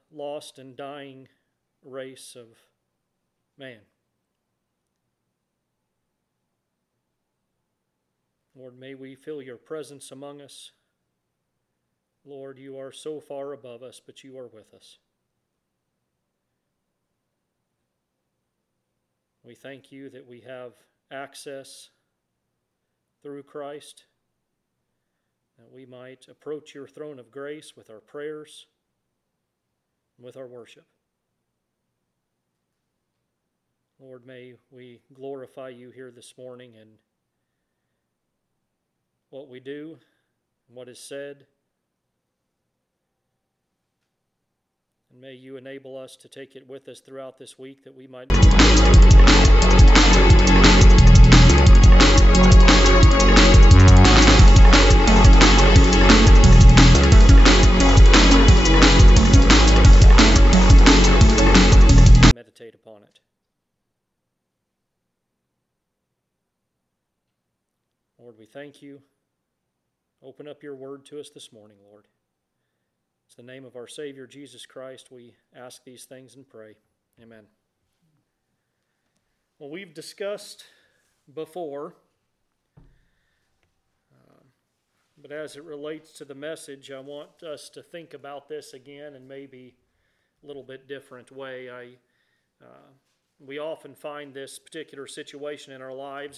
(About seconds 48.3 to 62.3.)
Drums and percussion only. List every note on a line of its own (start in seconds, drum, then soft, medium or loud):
48.34 cross-stick soft
48.34 shaker soft
48.43 kick loud
48.43 closed hi-hat medium
48.43 shaker medium
48.51 closed hi-hat soft
48.60 snare loud
48.60 closed hi-hat medium
48.77 open hi-hat medium
48.77 shaker medium
48.85 cross-stick soft
48.85 closed hi-hat soft
48.94 kick loud
48.94 closed hi-hat medium
49.02 closed hi-hat soft
49.11 kick loud
49.11 closed hi-hat medium
49.11 shaker medium
49.19 cross-stick soft
49.28 snare loud
49.28 closed hi-hat medium
49.45 kick medium
49.45 cross-stick soft
49.45 closed hi-hat medium
49.45 shaker medium
49.62 closed hi-hat medium
49.71 shaker soft
49.79 kick loud
49.79 closed hi-hat medium
49.79 shaker medium
49.88 closed hi-hat soft
49.96 snare loud
49.96 closed hi-hat medium
50.05 cross-stick soft
50.13 open hi-hat medium
50.13 shaker medium
50.22 cross-stick soft
50.30 kick loud
50.30 closed hi-hat medium
50.39 closed hi-hat soft
50.47 closed hi-hat medium
50.47 shaker medium
50.56 cross-stick soft
50.64 snare loud
50.64 closed hi-hat medium
50.81 kick loud
50.81 closed hi-hat medium
50.81 shaker medium
50.90 shaker soft
50.98 kick medium
50.98 closed hi-hat medium
51.07 cross-stick soft
51.07 shaker soft
51.15 kick loud
51.15 closed hi-hat medium
51.15 shaker medium
51.24 closed hi-hat soft
51.33 snare loud
51.33 closed hi-hat medium
51.50 open hi-hat medium
51.50 shaker medium
51.58 cross-stick soft
51.58 closed hi-hat soft
51.67 kick loud
51.67 closed hi-hat medium
51.75 closed hi-hat soft
51.84 kick loud
51.84 closed hi-hat medium
51.84 shaker medium
51.92 cross-stick soft
52.01 snare loud
52.01 closed hi-hat medium
52.18 kick medium
52.18 cross-stick soft
52.18 closed hi-hat medium
52.18 shaker medium
52.35 closed hi-hat loud
52.43 shaker soft
52.52 kick loud
52.52 closed hi-hat medium
52.52 shaker medium
52.60 closed hi-hat soft
52.69 snare loud
52.69 closed hi-hat loud
52.77 cross-stick soft
52.86 open hi-hat medium
52.86 shaker medium
52.94 cross-stick soft
53.03 kick loud
53.03 closed hi-hat loud
53.11 closed hi-hat soft
53.20 closed hi-hat medium
53.20 shaker medium
53.29 cross-stick soft
53.37 snare loud
53.37 closed hi-hat loud
53.46 closed hi-hat soft
53.54 kick loud
53.54 closed hi-hat medium
53.54 shaker medium
53.63 shaker soft
53.71 kick medium
53.71 closed hi-hat loud
53.80 cross-stick soft
53.80 shaker soft
53.88 kick loud
53.88 closed hi-hat medium
53.88 shaker medium
53.97 closed hi-hat soft
54.05 snare medium
54.05 closed hi-hat loud
54.17 snare medium
54.22 open hi-hat medium
54.22 shaker medium
54.28 snare loud
54.28 closed hi-hat soft
54.39 kick loud
54.39 closed hi-hat loud
54.39 ride medium
54.48 closed hi-hat soft
54.56 kick loud
54.56 closed hi-hat medium
54.56 shaker medium
54.65 cross-stick medium
54.73 snare loud
54.73 closed hi-hat loud
54.73 ride medium
54.90 kick medium
54.90 cross-stick soft
54.90 closed hi-hat medium
54.90 shaker medium
55.07 closed hi-hat loud
55.07 ride medium
55.16 shaker soft
55.25 kick loud
55.25 closed hi-hat medium
55.25 shaker medium
55.33 closed hi-hat soft
55.42 snare loud
55.42 closed hi-hat loud
55.42 ride medium
55.50 cross-stick soft
55.59 open hi-hat medium
55.59 shaker medium
55.67 cross-stick soft
55.76 kick loud
55.76 closed hi-hat medium
55.76 ride medium
55.84 closed hi-hat soft
55.93 closed hi-hat medium
55.93 shaker medium
56.01 cross-stick medium
56.10 snare loud
56.10 closed hi-hat loud
56.10 ride medium
56.27 kick loud
56.27 closed hi-hat medium
56.27 shaker medium
56.35 shaker soft
56.44 kick medium
56.44 closed hi-hat medium
56.44 ride medium
56.52 cross-stick soft
56.52 shaker soft
56.61 kick loud
56.61 closed hi-hat medium
56.61 shaker medium
56.69 closed hi-hat soft
56.78 snare loud
56.78 closed hi-hat loud
56.78 ride medium
56.95 open hi-hat medium
56.95 shaker medium
57.03 cross-stick soft
57.03 closed hi-hat soft
57.12 kick loud
57.12 closed hi-hat medium
57.12 ride medium
57.21 closed hi-hat soft
57.29 kick loud
57.29 closed hi-hat medium
57.29 shaker medium
57.38 cross-stick medium
57.46 snare loud
57.46 closed hi-hat medium
57.46 ride medium
57.63 kick medium
57.63 cross-stick soft
57.63 closed hi-hat medium
57.63 shaker medium
57.80 closed hi-hat medium
57.80 ride medium
57.89 shaker soft
57.97 kick loud
57.97 closed hi-hat medium
57.97 shaker medium
58.06 closed hi-hat soft
58.14 snare loud
58.14 closed hi-hat medium
58.14 ride medium
58.23 cross-stick soft
58.31 open hi-hat medium
58.31 shaker medium
58.40 cross-stick soft
58.48 kick loud
58.48 closed hi-hat medium
58.48 ride medium
58.57 closed hi-hat soft
58.65 closed hi-hat medium
58.65 shaker medium
58.74 cross-stick medium
58.83 snare loud
58.83 closed hi-hat medium
58.83 ride medium
58.99 kick loud
58.99 closed hi-hat medium
58.99 shaker medium
59.08 shaker soft
59.17 kick medium
59.17 closed hi-hat medium
59.17 ride medium
59.25 cross-stick soft
59.25 shaker soft
59.34 kick loud
59.34 closed hi-hat medium
59.34 shaker medium
59.42 closed hi-hat soft
59.51 snare loud
59.51 closed hi-hat medium
59.51 ride medium
59.68 open hi-hat medium
59.68 shaker medium
59.76 cross-stick soft
59.76 closed hi-hat soft
59.85 kick loud
59.85 closed hi-hat medium
59.85 ride medium
59.93 closed hi-hat soft
60.02 kick loud
60.02 closed hi-hat medium
60.02 shaker medium
60.10 cross-stick soft
60.19 snare loud
60.19 closed hi-hat medium
60.19 ride medium
60.36 kick medium
60.36 cross-stick soft
60.36 closed hi-hat medium
60.36 shaker medium
60.53 closed hi-hat medium
60.53 ride medium
60.61 shaker soft
60.70 kick loud
60.70 closed hi-hat medium
60.70 shaker medium
60.79 closed hi-hat soft
60.87 snare loud
60.87 closed hi-hat medium
60.87 ride medium
60.96 cross-stick soft
61.04 open hi-hat medium
61.04 shaker medium
61.13 cross-stick soft
61.21 kick loud
61.21 closed hi-hat medium
61.21 ride medium
61.30 closed hi-hat soft
61.38 closed hi-hat medium
61.38 shaker medium
61.47 cross-stick soft
61.55 snare loud
61.55 closed hi-hat medium
61.55 ride medium
61.72 kick loud
61.72 closed hi-hat medium
61.72 shaker medium
61.81 shaker soft
61.89 kick medium
61.89 closed hi-hat loud
61.89 ride medium
61.98 cross-stick soft
61.98 shaker soft
62.06 kick loud
62.06 closed hi-hat medium
62.06 shaker medium
62.15 closed hi-hat soft
62.23 snare loud
62.23 closed hi-hat medium
62.23 ride medium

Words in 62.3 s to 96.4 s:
meditate upon it. Lord, we thank you. Open up your word to us this morning, Lord. It's the name of our Savior, Jesus Christ, we ask these things and pray. Amen. Well, we've discussed before But as it relates to the message, I want us to think about this again in maybe a little bit different way. I, uh, we often find this particular situation in our lives.